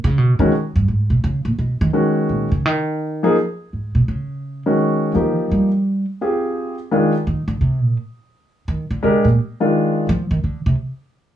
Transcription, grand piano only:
0.39 D#3 G#3 C#4 F#4
1.93 D#3 G#3 C#4 F#4
3.23 F3 A#3 D#4 G#4
4.66 D#3 G#3 C#4 F#4
5.14 F3 A#3 D#4 G4
6.21 C4 F4 G4 G#4
6.91 D#3 G#3 D4 F4
9.03 G#3 D4 G4 A#4
9.60 D#3 G#3 D4 F4

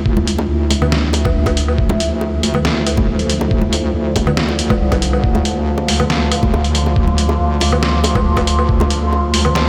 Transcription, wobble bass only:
Already playing: D2
0.49 D2
1.78 D2
3.08 D2
3.94 D2
4.80 C2
5.24 D2
6.53 D2
7.39 D2
8.69 D2

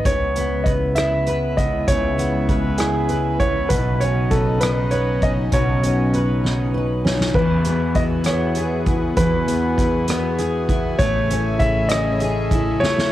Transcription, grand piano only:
0.06 C#5
0.64 D#5
0.95 E5
1.57 D#5
1.88 C#5
2.78 G#4
3.40 C#5
3.69 B4
4.00 C#5
4.31 A4
4.60 B4
4.91 C#5
5.23 D#5
5.53 C#5
7.35 B4
7.96 D#5
8.26 C#5
9.17 B4
10.99 C#5
11.59 E5
11.89 D#5
12.80 C#5

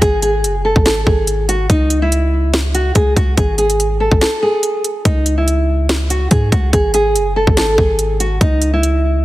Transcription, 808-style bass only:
0.02 G#1
0.44 F#1
0.76 G#1
1.07 G#1
1.70 C#2
2.95 C#2
3.16 C#2
3.37 G#1
4.12 G#1
5.05 C#2
6.31 G#2
6.52 C#2
6.73 G#1
7.15 F#1
7.47 G#1
7.78 G#1
8.41 C#2

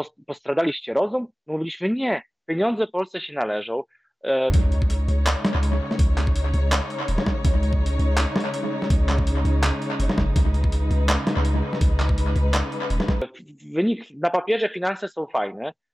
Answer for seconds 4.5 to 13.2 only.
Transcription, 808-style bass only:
4.54 C#2
5.08 C#2
5.55 C#2
5.99 C#2
6.54 C#2
7.09 D#1
7.45 C#2
7.99 C#2
8.90 C#2
9.45 C#2
10.00 F#1
10.18 F#1
10.36 C#2
10.91 C#2
11.37 C#2
11.81 C#2
12.36 C#2
12.90 D#1

